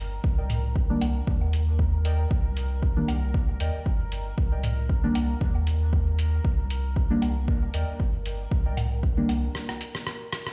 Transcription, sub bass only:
Already playing: G1
0.24 C2
1.01 C2
1.27 D#2
2.31 C2
3.08 C2
3.60 D#2
3.86 G1
4.38 C2
5.15 C2
5.41 D#2
6.45 C2
7.22 C2
7.74 D#2
8.00 G1
8.51 C2
9.29 C2

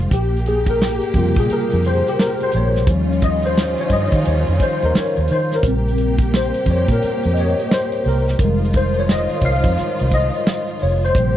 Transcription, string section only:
0.11 A#2 A#3 G4
2.87 D#3 G3 C#4 F4
5.62 A#2 A#3 G4
8.38 D#3 F3 F4
11.13 A#2 A#3 G4

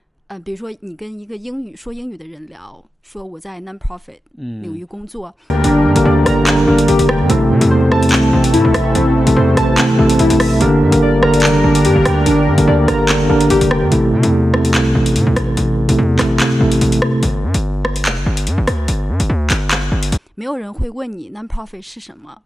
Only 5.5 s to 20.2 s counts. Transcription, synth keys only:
Already playing: D4 G4 D5 G5 A#5
5.64 D4
6.06 D5
6.26 A#5
6.47 D4
6.67 D4
6.88 G4
7.09 G5
7.29 C4
7.71 C5
7.92 A5
8.13 C4
8.33 C4
8.53 E4
8.74 E5
8.95 C4
9.36 C5
9.57 A5
9.78 C4
9.98 C4
10.19 E4
10.40 E5
10.61 D4
11.02 D5
11.23 A#5
11.44 D4
11.64 D4
11.85 G4
12.05 G5
12.27 D4
12.68 D5
12.88 A#5
13.09 D4
13.29 D4
13.50 G4
13.71 G5

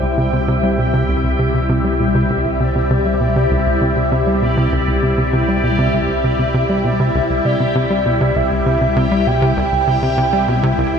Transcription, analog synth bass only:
0.03 C2
0.18 C3
0.33 C3
0.48 C3
0.63 G3
0.78 B2
0.94 C3
1.09 C2
1.24 C2
1.39 C3
1.54 C3
1.69 C3
1.85 G3
2.00 B2
2.15 C3
2.30 C2
2.45 C2
2.60 C3
2.76 C3
2.91 C3
3.06 G3
3.21 B2
3.36 C3
3.51 C2
3.66 C2
3.81 C3
3.97 C3
4.12 C3
4.27 G3
4.42 B2
4.57 C3
4.72 C2
4.88 C2
5.03 C3
5.18 C3
5.33 C3
5.48 G3
5.63 B2
5.79 C3
5.94 C2
6.09 C2
6.24 C3
6.39 C3
6.54 C3
6.70 G3
6.85 B2
7.00 C3
7.15 C2
7.30 C2
7.45 C3
7.60 C3
7.75 C3
7.90 G3
8.06 B2
8.21 C3
8.36 C2
8.51 C2
8.66 C3
8.81 C3
8.96 C3
9.12 G3
9.27 B2
9.42 C3
9.57 C2
9.72 C2
9.88 C3
10.03 C3
10.18 C3
10.33 G3
10.48 B2
10.63 C3
10.78 C2
10.93 C2

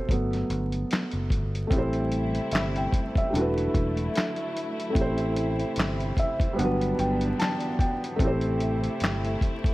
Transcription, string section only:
1.71 C3 G3 A3 E4
3.33 D3 F#3 E4
4.96 C3 E3
6.57 D3 B3 D4
8.20 C3 A3 E4

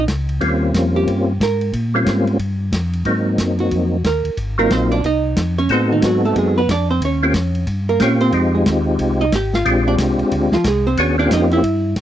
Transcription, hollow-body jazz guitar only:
0.96 G4
1.43 A#4
3.60 F#4
4.07 A#4
4.59 A#3 A#4
4.72 C4 C5
4.92 D4 D5
5.06 D#4 D#5
5.58 C#4 C#5
5.72 C4 C5
5.92 D#3 D#4
6.06 F#3 F#4
6.25 A3 A4
6.38 G#3 G#4
6.58 B3 B4
6.71 D4 D5
6.90 C4 C5
7.05 C#4 C#5
7.89 A#3 A#4
8.02 C#4 C#5
8.21 C4 C5
8.55 G#3 G#4
9.21 D#4 D#5
9.35 G4 G5
9.55 F4 F5
9.87 D4 D5
10.54 F3 F4
10.68 G#3 G#4
10.87 C4 C5
11.00 C#4 C#5
11.19 D4 D5
11.33 D#4 D#5
11.53 E4 E5

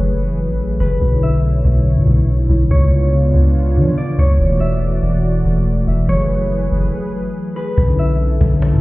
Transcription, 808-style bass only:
Already playing: F#1
0.49 A1
0.80 F#1
1.02 B1
1.65 B1
1.97 B2
2.07 B1
2.49 B1
2.71 C#2
3.34 C#2
3.76 F3
4.19 C#2
4.40 E1
5.03 E1
5.45 E1
5.87 E1
6.09 F#1
6.72 F#1
7.78 B1
8.41 B1
8.73 B2

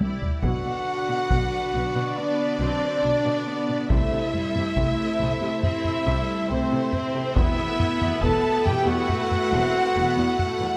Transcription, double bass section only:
0.01 C2
0.44 B1
1.30 B1
1.74 B1
2.60 B1
3.03 B1
3.90 C2
4.77 C2
5.21 C2
6.07 C2
6.50 C2
7.36 E1
8.23 E1
8.67 E1
9.53 E1
9.96 E1

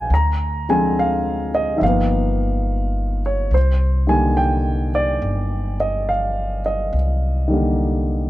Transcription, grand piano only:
Already playing: G3 A#3 D#5 F5 G5 G#5
0.14 A#5
0.69 D3 F3 G#3 C4 G#5
0.99 F5
1.55 D#5
1.77 D#3 F3 E5
1.83 A#3 F5
1.87 B3
3.26 C#5
3.54 C5
4.07 D3 D#3 G3 A#3 G#5
4.37 G5
4.95 D5
5.80 D#5
6.09 F5
6.66 D#5
7.48 D#3 G3 A#3
7.53 D3

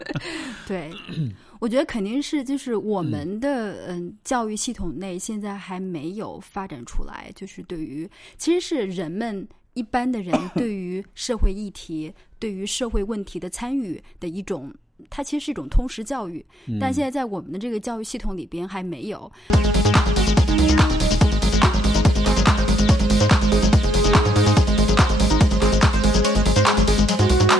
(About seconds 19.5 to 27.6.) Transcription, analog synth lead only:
19.53 C5
19.64 G#3
19.74 G#3
19.85 G#4
19.95 G#3
20.06 G#3
20.16 F#4
20.27 G#3
20.37 G#3
20.48 D#4
21.21 G#4
21.32 G#3
21.42 G#3
21.53 G#3
21.63 F#4
21.74 G#3
21.84 G#3
21.94 D#4
22.05 G#3
22.15 G#3
22.26 G#4
22.36 G#3
22.47 G#3
22.57 C5
22.68 G#3
22.78 G#3
22.89 C#5
22.99 G#3
23.10 G#3
23.20 C5
23.31 G#3
23.41 G#3
23.52 G#4
23.62 G#3
23.73 G#3
23.83 G#4
24.57 G#4
24.67 G#3
24.78 G#3
24.88 G#3
24.99 F#4
25.09 G#3
25.20 G#3
25.30 D#4
25.41 G#3
25.51 G#3
25.62 G#4
25.72 G#3
25.83 G#3
25.93 C5
26.04 G#3
26.14 G#3
26.25 C#5
26.35 G#3
26.46 G#3
26.56 C5
26.67 G#3
26.77 G#3
26.88 G#4
26.98 G#3
27.09 G#3
27.19 F#4

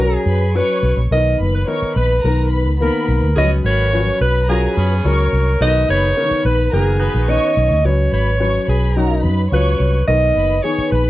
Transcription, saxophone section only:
3.36 B3 C#4 G#4
3.65 C#4 F#4 A#4
4.49 F#4 G#4 B4
4.77 B3 C#4 G#4
5.61 B3 D#4 F#4
5.89 B3 D#4 G#4
6.72 D#4 F#4 A#4
7.00 D#4 F#4 B4

